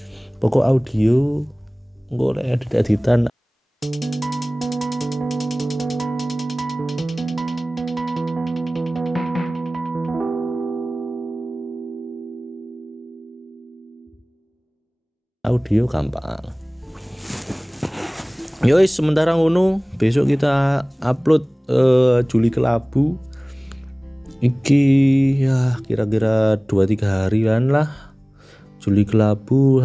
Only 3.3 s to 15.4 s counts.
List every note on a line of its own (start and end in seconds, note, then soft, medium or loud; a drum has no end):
3.82 5.00 D3 medium
3.82 closed hi-hat medium
3.93 closed hi-hat medium
4.02 4.60 B3 medium
4.02 closed hi-hat medium
4.12 closed hi-hat medium
4.22 4.80 B5 loud
4.22 closed hi-hat medium
4.32 closed hi-hat medium
4.42 closed hi-hat medium
4.61 5.20 B3 medium
4.61 closed hi-hat medium
4.72 closed hi-hat medium
4.81 5.99 B5 medium
4.81 closed hi-hat medium
4.92 closed hi-hat medium
5.01 5.58 D3 medium
5.01 closed hi-hat medium
5.12 closed hi-hat medium
5.21 5.78 B3 medium
5.31 closed hi-hat medium
5.40 closed hi-hat medium
5.51 closed hi-hat medium
5.60 6.78 D3 medium
5.60 closed hi-hat medium
5.70 closed hi-hat medium
5.80 6.98 B3 medium
5.80 closed hi-hat medium
5.90 closed hi-hat medium
6.00 6.57 B5 medium
6.00 closed hi-hat medium
6.19 closed hi-hat medium
6.30 closed hi-hat medium
6.39 closed hi-hat medium
6.50 closed hi-hat medium
6.58 6.98 B5 medium
6.58 closed hi-hat medium
6.70 closed hi-hat soft
6.79 6.98 D3 medium
6.89 closed hi-hat medium
6.98 8.15 E3 medium
6.98 closed hi-hat medium
7.09 closed hi-hat medium
7.18 7.76 B3 medium
7.18 closed hi-hat medium
7.28 closed hi-hat medium
7.38 7.96 B5 medium
7.38 closed hi-hat medium
7.48 closed hi-hat medium
7.58 closed hi-hat medium
7.77 8.35 B3 medium
7.77 closed hi-hat medium
7.88 closed hi-hat medium
7.97 9.15 B5 medium
7.97 closed hi-hat medium
8.08 closed hi-hat medium
8.16 8.74 E3 medium
8.16 closed hi-hat medium
8.28 closed hi-hat medium
8.36 8.94 B3 medium
8.47 closed hi-hat medium
8.56 closed hi-hat medium
8.67 closed hi-hat medium
8.76 9.93 E3 medium
8.76 closed hi-hat medium
8.86 closed hi-hat medium
8.96 10.07 B3 medium
8.96 closed hi-hat medium
9.06 closed hi-hat medium
9.15 9.73 B5 medium
9.15 snare loud
9.15 closed hi-hat medium
9.26 closed hi-hat medium
9.35 snare loud
9.35 closed hi-hat medium
9.46 closed hi-hat medium
9.55 closed hi-hat medium
9.66 closed hi-hat medium
9.74 10.14 B5 medium
9.74 closed hi-hat medium
9.85 closed hi-hat medium
9.94 10.14 E3 medium
10.05 14.05 B3 medium
10.05 closed hi-hat medium
10.14 14.11 E4 medium
10.20 14.17 G4 medium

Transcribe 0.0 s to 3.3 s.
Pokok audio engko lek edit-editan